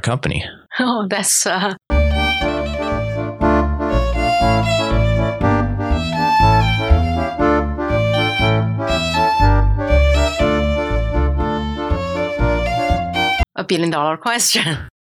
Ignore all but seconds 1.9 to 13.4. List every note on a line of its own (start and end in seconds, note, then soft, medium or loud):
1.91 2.21 D2 medium
1.91 2.12 D5 medium
2.12 2.28 A#3 medium
2.12 2.29 D4 soft
2.12 2.42 G5 loud
2.16 2.29 G4 medium
2.40 2.71 D2 medium
2.40 2.60 A3 medium
2.40 2.60 D4 medium
2.40 2.61 F4 medium
2.40 2.50 D5 medium
2.48 2.59 E5 medium
2.57 2.68 D5 medium
2.66 2.75 E5 medium
2.73 2.84 D5 medium
2.78 2.97 A3 medium
2.78 2.97 D4 medium
2.78 2.98 G4 medium
2.82 2.89 E5 medium
2.88 3.21 A1 medium
2.88 3.15 D5 medium
3.15 3.28 A3 medium
3.15 3.29 D4 soft
3.15 3.29 F4 medium
3.40 3.71 D2 medium
3.40 3.60 A3 medium
3.40 3.60 D4 medium
3.40 3.60 F4 loud
3.78 3.97 A3 medium
3.78 3.98 D4 medium
3.78 3.98 F4 medium
3.90 4.22 A#1 medium
3.90 4.14 C#5 medium
4.15 4.28 A3 medium
4.15 4.28 D4 soft
4.15 4.29 F4 medium
4.15 4.62 F5 loud
4.40 4.71 A1 medium
4.40 4.59 A3 medium
4.40 4.60 C#4 medium
4.40 4.60 E4 medium
4.65 4.84 E5 loud
4.77 4.97 A3 medium
4.77 4.97 C#4 medium
4.77 4.97 E4 medium
4.84 4.92 E5 medium
4.90 5.21 A1 medium
4.90 5.28 D5 medium
5.16 5.28 A3 medium
5.16 5.29 C#4 medium
5.16 5.29 E4 medium
5.40 5.71 G1 loud
5.40 5.59 A#3 loud
5.40 5.60 D4 medium
5.40 5.60 G4 loud
5.77 5.96 A#3 medium
5.77 5.97 D4 soft
5.77 5.97 G4 medium
5.84 5.94 F5 soft
5.90 6.20 E2 medium
5.90 6.14 E5 medium
6.15 6.28 A#3 medium
6.15 6.29 D4 medium
6.15 6.29 G4 medium
6.15 6.63 A5 loud
6.40 6.70 A1 medium
6.40 6.59 C#4 medium
6.40 6.60 E4 medium
6.40 6.60 A4 medium
6.62 6.83 G5 medium
6.78 6.96 C#4 medium
6.78 6.97 E4 medium
6.78 6.98 A4 medium
6.83 6.89 G5 soft
6.88 7.20 E2 medium
6.88 7.26 F5 medium
7.16 7.28 C#4 medium
7.16 7.28 E4 soft
7.16 7.29 G4 medium
7.39 7.69 D2 medium
7.39 7.58 D4 loud
7.39 7.59 F4 medium
7.39 7.59 A4 loud
7.77 7.96 D4 medium
7.77 7.96 F4 medium
7.77 7.97 G4 medium
7.89 8.20 A1 medium
7.89 8.16 D5 medium
8.14 8.28 D4 medium
8.14 8.28 F4 medium
8.14 8.39 G5 loud
8.18 8.29 A4 medium
8.39 8.69 A1 medium
8.39 8.58 C#4 medium
8.39 8.59 E4 medium
8.39 8.59 A4 medium
8.78 8.96 C#4 medium
8.78 8.97 E4 medium
8.78 8.97 G4 medium
8.88 9.19 E2 medium
8.88 9.16 E5 medium
9.14 9.27 C#4 medium
9.14 9.28 E4 soft
9.14 9.28 A4 medium
9.14 9.39 A5 loud
9.40 9.70 G1 medium
9.40 9.59 D4 medium
9.40 9.59 G4 medium
9.40 9.60 A#4 medium
9.78 9.96 D4 medium
9.78 9.96 G4 medium
9.78 9.97 C#5 medium
9.88 10.20 C#2 medium
9.88 10.16 D5 loud
10.14 10.27 D4 medium
10.14 10.27 G4 medium
10.14 10.28 A#4 medium
10.14 10.41 E5 loud
10.39 10.70 D2 loud
10.39 10.58 D4 medium
10.39 10.58 F4 medium
10.39 10.59 A4 medium
10.39 11.14 D5 medium
10.76 10.95 D4 medium
10.76 10.95 F4 medium
10.76 10.96 A4 medium
10.90 11.12 A1 medium
11.12 11.37 C#2 medium
11.12 11.26 D4 medium
11.12 11.27 F4 medium
11.12 11.27 A4 medium
11.37 11.70 D2 medium
11.37 11.57 D4 medium
11.37 11.57 F4 medium
11.37 11.58 A4 medium
11.37 11.86 A4 medium
11.76 11.95 D4 medium
11.76 11.96 F4 medium
11.76 11.96 A4 medium
11.90 12.20 F2 medium
11.90 12.18 C#5 medium
12.14 12.27 D4 soft
12.14 12.27 F4 soft
12.14 12.28 A4 medium
12.14 12.40 D5 medium
12.37 12.69 A#1 medium
12.37 12.57 D4 medium
12.37 12.58 F4 medium
12.37 12.58 A#4 medium
12.37 12.67 D5 medium
12.66 12.90 F5 medium
12.76 12.96 D4 medium
12.76 12.96 F4 medium
12.76 12.97 C#5 medium
12.90 13.20 F2 medium
13.14 13.27 D4 medium
13.14 13.28 F4 medium
13.14 13.28 A#4 medium
13.14 13.40 G5 loud
13.38 13.43 E2 medium
13.38 13.43 B3 medium
13.38 13.43 F5 medium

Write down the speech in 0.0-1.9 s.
company? Oh, that's uh,